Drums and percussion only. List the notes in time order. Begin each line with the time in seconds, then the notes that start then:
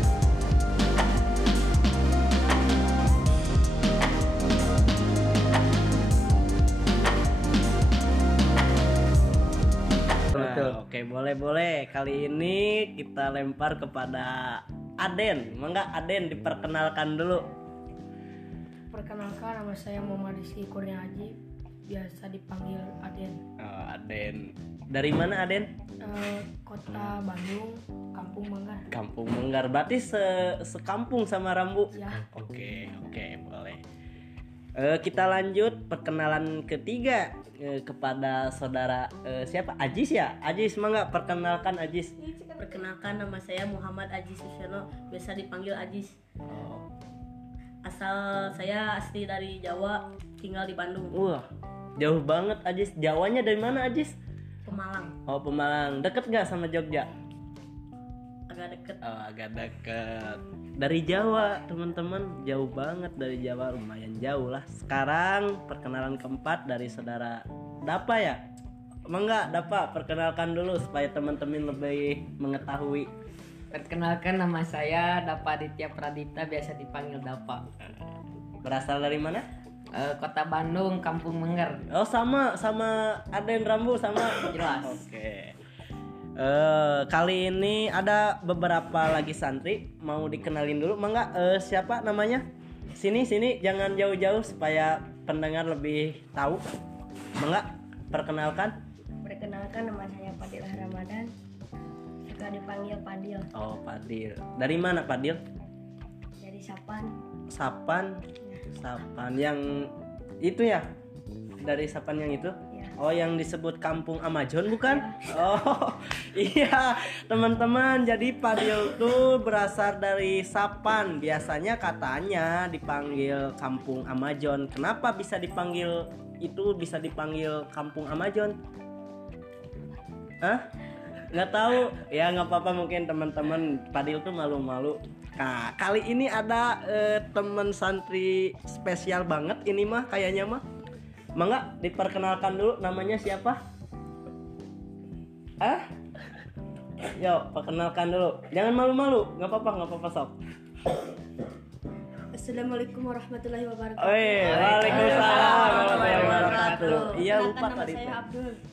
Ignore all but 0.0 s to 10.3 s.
0.03 kick, open hi-hat
0.22 kick, closed hi-hat
0.41 closed hi-hat
0.51 kick
0.60 closed hi-hat
0.79 snare, closed hi-hat
0.98 clap, closed hi-hat
1.17 kick, closed hi-hat
1.36 closed hi-hat
1.46 snare
1.55 open hi-hat
1.74 kick, closed hi-hat
1.84 snare
1.93 closed hi-hat
2.12 closed hi-hat
2.31 snare, closed hi-hat
2.50 clap, closed hi-hat
2.69 snare, closed hi-hat
2.88 closed hi-hat
3.07 kick, open hi-hat
3.26 kick, closed hi-hat, crash
3.45 closed hi-hat
3.55 kick
3.64 closed hi-hat
3.83 snare, closed hi-hat
4.02 clap, closed hi-hat
4.21 kick, closed hi-hat
4.40 closed hi-hat
4.50 snare
4.59 open hi-hat
4.78 kick, closed hi-hat
4.88 snare
4.97 closed hi-hat
5.16 closed hi-hat
5.35 snare, closed hi-hat
5.54 clap, closed hi-hat
5.73 snare, closed hi-hat
5.92 closed hi-hat
6.11 kick, open hi-hat
6.30 kick, closed hi-hat
6.49 closed hi-hat
6.59 kick
6.68 closed hi-hat
6.87 snare, closed hi-hat
7.06 clap, closed hi-hat
7.25 kick, closed hi-hat
7.44 closed hi-hat
7.54 snare
7.63 open hi-hat
7.82 kick, closed hi-hat
7.92 snare
8.01 closed hi-hat
8.20 closed hi-hat
8.39 snare, closed hi-hat
8.58 clap, closed hi-hat
8.77 snare, closed hi-hat
8.96 closed hi-hat
9.15 kick, open hi-hat
9.34 kick, closed hi-hat
9.53 closed hi-hat
9.63 kick
9.72 closed hi-hat
9.91 snare, closed hi-hat
10.10 clap, closed hi-hat
10.29 kick, closed hi-hat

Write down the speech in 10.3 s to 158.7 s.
Nah, betul. Oke, boleh boleh. Kali ini kita lempar kepada Aden. Mangga Aden diperkenalkan dulu. Perkenalkan nama saya Muhammad Rizky Kurnia Haji, biasa dipanggil Aden. Oh, Aden. Dari mana Aden? Eh, kota Bandung, Kampung Manggar. Kampung Menggar. Berarti se sekampung sama Rambu. Ya, Oke, oke, boleh. Eh, kita lanjut perkenalan ketiga eh, kepada saudara eh, siapa? Ajis ya? Ajis, mangga perkenalkan Ajis. Perkenalkan nama saya Muhammad Ajis Susyono, biasa dipanggil Ajis. Oh. Asal saya asli dari Jawa, tinggal di Bandung, Wah, jauh banget Ajis. Jawanya dari mana Ajis? Pemalang. Oh, Pemalang. Deket gak sama Jogja? Agak deket. Oh, agak deket. Dari Jawa, teman-teman. Jauh banget dari Jawa, lumayan jauh lah. Sekarang perkenalan keempat dari saudara Dapa ya? Emang nggak Dapa? Perkenalkan dulu supaya teman-teman lebih mengetahui. Perkenalkan nama saya Dapa Aditya Pradipta biasa dipanggil Dapa. Berasal dari mana? Eh, Kota Bandung, Kampung Mengger. Oh, sama sama Aden Rambu sama. Jelas. Oke. Eh kali ini ada beberapa lagi santri mau dikenalin dulu, mangga eh, siapa namanya? Sini sini jangan jauh-jauh supaya pendengar lebih tahu. Mangga perkenalkan. perkenalkan nama saya Fadilah Ramadan, suka dipanggil Padil Oh Padil. Dari mana Padil? dari Sapan. Sapan. Sapan yang itu ya? Dari Sapan yang itu? Ya. Oh yang disebut Kampung Amazon bukan? Oh iya teman-teman jadi Padil tuh berasal dari Sapan Biasanya katanya dipanggil Kampung Amazon Kenapa bisa dipanggil itu bisa dipanggil Kampung Amazon? Hah? Nggak tahu ya nggak apa-apa mungkin teman-teman Padil tuh malu-malu Nah kali ini ada eh, teman santri spesial banget ini mah kayaknya mah Mangga diperkenalkan dulu namanya siapa? Ah? Yo, perkenalkan dulu. Jangan malu-malu, nggak apa-apa, nggak apa-apa sok. Assalamualaikum warahmatullahi wabarakatuh. Oi, waalaikumsalam warahmatullahi wabarakatuh. Iya lupa nama tadi. saya. Abdul